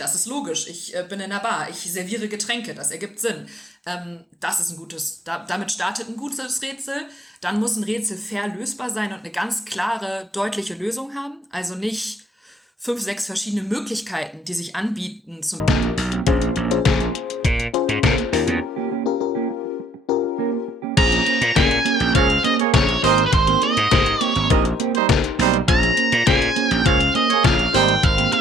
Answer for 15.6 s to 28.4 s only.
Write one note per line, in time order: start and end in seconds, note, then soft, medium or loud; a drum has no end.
15.60 15.93 D#4 medium
15.60 15.93 G4 medium
15.60 15.93 A#4 medium
15.60 15.93 D#5 loud
15.67 15.90 A#1 medium
15.67 15.86 A#3 medium
15.67 15.82 C4 medium
15.67 15.82 G#4 loud
15.67 kick loud
15.67 snare loud
15.67 closed hi-hat medium
15.82 muted clean electric guitar stroke soft
15.82 closed hi-hat medium
15.97 16.19 B1 medium
15.97 muted clean electric guitar stroke soft
15.97 open hi-hat medium
16.12 16.25 A#3 soft
16.12 16.26 C4 medium
16.12 16.26 G4 medium
16.12 closed hi-hat medium
16.26 16.49 A#1 loud
16.26 16.54 C#4 loud
16.26 16.54 F4 medium
16.26 16.54 G#4 medium
16.26 16.54 C5 loud
16.26 muted clean electric guitar stroke soft
16.26 kick loud
16.26 closed hi-hat loud
16.41 16.55 A#3 medium
16.41 16.55 C#4 medium
16.41 16.56 G#4 medium
16.41 closed hi-hat medium
16.56 16.78 A#1 loud
16.56 16.70 A#3 medium
16.56 16.70 C#4 medium
16.56 16.69 G#4 medium
16.56 closed hi-hat medium
16.70 16.80 C#4 loud
16.70 16.80 F4 medium
16.70 16.80 G#4 medium
16.70 16.80 C5 loud
16.70 muted clean electric guitar stroke soft
16.70 closed hi-hat medium
16.85 17.08 A#1 medium
16.85 17.40 C#4 medium
16.85 17.40 F4 medium
16.85 17.40 G#4 medium
16.85 17.40 C5 loud
16.85 kick loud
16.85 snare loud
16.85 closed hi-hat medium
17.00 17.13 A#3 medium
17.00 17.14 C#4 medium
17.00 17.14 G#4 medium
17.00 closed hi-hat medium
17.15 muted clean electric guitar stroke soft
17.15 closed hi-hat medium
17.30 muted clean electric guitar stroke soft
17.30 closed hi-hat soft
17.44 17.67 A#2 loud
17.44 muted clean electric guitar stroke soft
17.44 kick loud
17.44 closed hi-hat medium
17.59 muted clean electric guitar stroke soft
17.59 closed hi-hat medium
17.74 18.28 C#4 medium
17.74 18.28 F4 medium
17.74 18.29 G#4 medium
17.74 18.29 C5 loud
17.74 closed hi-hat medium
17.88 18.00 G#2 medium
17.88 muted clean electric guitar stroke soft
17.88 closed hi-hat medium
18.03 18.14 A#2 loud
18.03 18.21 A#3 medium
18.03 18.17 C#4 medium
18.03 18.17 A#4 medium
18.03 kick loud
18.03 snare loud
18.03 closed hi-hat medium
18.18 muted clean electric guitar stroke soft
18.18 closed hi-hat medium
18.32 18.44 D#2 medium
18.32 18.91 C#4 medium
18.32 18.91 F4 medium
18.32 18.91 G4 medium
18.32 18.92 A#4 loud
18.32 muted clean electric guitar stroke soft
18.32 open hi-hat medium
18.47 18.58 E2 medium
18.47 18.61 A#3 soft
18.47 18.61 C#4 soft
18.47 18.61 G4 medium
18.47 closed hi-hat medium
18.62 muted clean electric guitar stroke soft
18.76 18.90 A#3 medium
18.76 18.90 C#4 medium
18.76 18.91 G4 medium
18.91 19.05 A#3 medium
18.91 19.06 C#4 medium
18.91 19.05 G4 medium
19.06 19.15 C#4 loud
19.06 19.15 F4 medium
19.06 19.15 G4 medium
19.06 19.15 A#4 loud
19.06 muted clean electric guitar stroke medium
19.20 19.75 C#4 medium
19.20 19.75 F4 medium
19.20 19.75 G4 medium
19.20 19.76 A#4 medium
19.20 muted clean electric guitar stroke soft
19.35 19.49 A#3 medium
19.35 19.49 C#4 medium
19.35 19.50 G4 medium
19.50 muted clean electric guitar stroke soft
19.65 muted clean electric guitar stroke soft
19.79 muted clean electric guitar stroke soft
19.94 muted clean electric guitar stroke medium
20.09 20.63 C#4 medium
20.09 20.64 F4 medium
20.09 20.64 G4 medium
20.09 20.64 A#4 loud
20.24 muted clean electric guitar stroke soft
20.38 20.56 A#3 medium
20.38 20.53 C#4 medium
20.38 20.53 A#4 medium
20.53 muted clean electric guitar stroke soft
20.68 muted clean electric guitar stroke soft
20.82 20.96 A#3 soft
20.82 20.96 C#4 medium
20.82 20.97 G4 medium
20.97 21.19 A#1 loud
20.97 21.34 C#4 medium
20.97 21.34 F4 medium
20.97 21.34 G#4 medium
20.97 21.34 C5 medium
20.97 21.56 A#5 loud
20.97 kick loud
20.97 closed hi-hat loud
20.97 crash loud
21.11 21.25 A#3 medium
21.11 21.25 C#4 medium
21.11 21.27 G#4 medium
21.11 closed hi-hat medium
21.26 21.40 A#3 medium
21.26 21.41 C#4 medium
21.26 21.40 A#4 medium
21.26 closed hi-hat medium
21.41 21.52 A#2 loud
21.41 muted clean electric guitar stroke soft
21.41 closed hi-hat medium
21.55 21.78 A#2 loud
21.55 21.92 C#4 medium
21.55 21.92 F4 medium
21.55 21.93 G#4 medium
21.55 21.93 A#4 medium
21.55 21.96 G#5 loud
21.55 muted clean electric guitar stroke soft
21.55 kick loud
21.55 snare loud
21.55 closed hi-hat medium
21.70 muted clean electric guitar stroke soft
21.70 closed hi-hat medium
21.85 21.99 A#3 medium
21.85 21.99 C#4 medium
21.85 21.98 G#4 medium
21.85 closed hi-hat medium
21.96 22.14 G#4 medium
21.96 22.11 G5 loud
22.00 22.11 A#1 medium
22.00 22.15 A#3 medium
22.00 22.14 C#4 medium
22.00 closed hi-hat soft
22.15 22.37 C#2 loud
22.15 22.28 A#3 medium
22.15 22.51 C#4 medium
22.15 22.51 F4 medium
22.15 22.28 G#4 medium
22.15 22.52 G#4 medium
22.15 22.52 C5 medium
22.15 22.28 C#5 loud
22.15 22.45 F5 loud
22.15 kick loud
22.15 closed hi-hat medium
22.29 muted clean electric guitar stroke medium
22.29 closed hi-hat medium
22.44 22.62 A#3 loud
22.44 22.58 C#4 loud
22.44 22.57 G#4 loud
22.44 22.53 D#5 medium
22.44 closed hi-hat medium
22.59 22.72 A#3 medium
22.59 22.72 G#4 medium
22.59 22.72 C#5 medium
22.59 muted clean electric guitar stroke soft
22.59 closed hi-hat medium
22.74 22.96 A#1 medium
22.74 23.03 C#4 medium
22.74 23.03 F4 medium
22.74 23.03 G#4 medium
22.74 23.03 C5 medium
22.74 23.03 C#5 medium
22.74 kick loud
22.74 snare loud
22.74 closed hi-hat medium
22.88 muted clean electric guitar stroke medium
22.88 closed hi-hat medium
23.03 23.25 G#1 medium
23.03 23.21 A#3 medium
23.03 23.22 C4 loud
23.03 23.17 C4 medium
23.03 23.74 D#4 medium
23.03 23.74 G4 medium
23.03 23.17 G4 loud
23.03 23.74 A#4 medium
23.03 23.22 A#4 loud
23.03 23.74 C5 medium
23.03 23.26 C5 medium
23.03 23.22 D#5 loud
23.03 open hi-hat medium
23.18 muted clean electric guitar stroke soft
23.18 closed hi-hat medium
23.26 23.33 B4 medium
23.33 23.55 G#1 loud
23.33 23.63 C5 medium
23.33 muted clean electric guitar stroke soft
23.33 kick loud
23.33 closed hi-hat medium
23.47 23.61 A#3 medium
23.47 23.61 C4 medium
23.47 23.63 G4 medium
23.47 closed hi-hat medium
23.62 23.76 A#3 medium
23.62 23.76 C4 medium
23.62 23.76 G#4 medium
23.62 24.23 D#5 medium
23.62 closed hi-hat medium
23.77 23.88 G#2 medium
23.77 muted clean electric guitar stroke soft
23.77 closed hi-hat medium
23.91 24.14 G#2 loud
23.91 24.28 D#4 medium
23.91 24.28 G4 medium
23.91 24.28 A#4 medium
23.91 24.28 C5 medium
23.91 muted clean electric guitar stroke medium
23.91 kick loud
23.91 snare loud
23.91 closed hi-hat medium
24.06 muted clean electric guitar stroke soft
24.06 closed hi-hat medium
24.21 24.35 A#3 medium
24.21 24.35 C4 loud
24.21 24.34 G4 loud
24.21 24.47 C#5 medium
24.21 closed hi-hat medium
24.36 24.47 G#1 medium
24.36 24.50 A#3 medium
24.36 24.50 C4 medium
24.36 closed hi-hat soft
24.50 24.72 A#1 medium
24.50 24.63 C4 medium
24.50 24.87 D#4 medium
24.50 24.87 G4 medium
24.50 24.63 A#4 medium
24.50 24.87 A#4 medium
24.50 24.87 C5 medium
24.50 24.63 D#5 medium
24.50 kick loud
24.50 closed hi-hat medium
24.65 closed hi-hat medium
24.79 24.98 A#3 medium
24.79 24.94 C4 loud
24.79 24.93 G4 loud
24.79 closed hi-hat medium
24.95 25.07 G3 medium
24.95 25.07 D#4 medium
24.95 25.07 C5 medium
24.95 muted clean electric guitar stroke soft
24.95 closed hi-hat medium
25.09 25.45 D#4 medium
25.09 25.46 G4 medium
25.09 25.46 A#4 medium
25.09 25.46 C5 medium
25.09 kick loud
25.09 snare loud
25.09 closed hi-hat medium
25.24 muted clean electric guitar stroke medium
25.24 closed hi-hat medium
25.38 25.61 B1 medium
25.38 25.58 G3 loud
25.38 25.57 A#3 medium
25.38 25.53 C4 medium
25.38 25.58 D#4 loud
25.38 25.52 G4 medium
25.38 25.58 C5 loud
25.38 open hi-hat medium
25.53 muted clean electric guitar stroke medium
25.53 closed hi-hat medium
25.68 25.90 A#1 loud
25.68 26.04 C#4 medium
25.68 26.05 F4 medium
25.68 26.05 G#4 medium
25.68 26.05 C5 medium
25.68 26.27 A#5 loud
25.68 muted clean electric guitar stroke soft
25.68 kick loud
25.68 closed hi-hat loud
25.82 25.96 A#3 medium
25.82 25.97 C#4 medium
25.82 25.98 G#4 medium
25.82 closed hi-hat medium
25.97 26.11 A#3 medium
25.97 26.12 C#4 medium
25.97 26.12 A#4 medium
25.97 closed hi-hat medium
26.12 26.23 A#2 loud
26.12 muted clean electric guitar stroke soft
26.12 closed hi-hat medium
26.27 26.49 A#2 loud
26.27 26.63 C#4 medium
26.27 26.63 F4 medium
26.27 26.63 G#4 medium
26.27 26.64 C5 medium
26.27 26.70 G#5 loud
26.27 kick loud
26.27 snare loud
26.27 closed hi-hat medium
26.41 muted clean electric guitar stroke soft
26.41 closed hi-hat medium
26.56 26.71 A#3 medium
26.56 26.70 C#4 medium
26.56 26.69 G#4 medium
26.56 closed hi-hat medium
26.70 26.82 A#1 loud
26.70 26.86 A#3 soft
26.70 26.85 C#4 medium
26.70 26.85 G#4 medium
26.70 26.88 G5 loud
26.70 closed hi-hat medium
26.85 27.08 C#2 loud
26.85 26.98 A#3 medium
26.85 27.22 C#4 medium
26.85 27.22 F4 medium
26.85 27.22 G#4 medium
26.85 26.98 G#4 medium
26.85 27.22 C5 medium
26.85 26.98 C#5 loud
26.85 27.15 F5 loud
26.85 kick loud
26.85 closed hi-hat medium
27.00 muted clean electric guitar stroke soft
27.00 closed hi-hat medium
27.15 27.33 A#3 medium
27.15 27.29 C#4 medium
27.15 27.28 G#4 medium
27.15 27.45 D#5 medium
27.15 closed hi-hat medium
27.29 27.42 A#3 medium
27.29 27.42 G#4 medium
27.29 27.42 C#5 loud
27.29 muted clean electric guitar stroke soft
27.29 closed hi-hat medium
27.44 27.66 A#1 medium
27.44 27.74 C#4 medium
27.44 27.74 F4 medium
27.44 27.74 G#4 medium
27.44 27.74 C#5 medium
27.44 27.75 F5 medium
27.44 kick loud
27.44 snare loud
27.44 closed hi-hat medium
27.59 closed hi-hat medium
27.73 27.96 G#1 medium
27.73 27.93 G3 loud
27.73 27.92 A#3 medium
27.73 27.88 C4 medium
27.73 28.40 D#4 medium
27.73 27.93 D#4 medium
27.73 28.40 G4 medium
27.73 27.87 G4 medium
27.73 28.40 A#4 medium
27.73 27.93 C5 loud
27.73 28.40 C5 medium
27.73 28.05 G5 loud
27.73 open hi-hat medium
27.88 muted clean electric guitar stroke medium
27.88 closed hi-hat medium
28.03 28.25 G#1 loud
28.03 28.33 F5 loud
28.03 muted clean electric guitar stroke soft
28.03 kick loud
28.03 closed hi-hat loud
28.17 28.31 A#3 medium
28.17 28.32 C4 medium
28.17 28.33 G4 loud
28.17 closed hi-hat medium
28.32 28.40 A#3 medium
28.32 28.40 C4 medium
28.32 28.40 G#4 medium
28.32 28.40 D#5 medium
28.32 closed hi-hat medium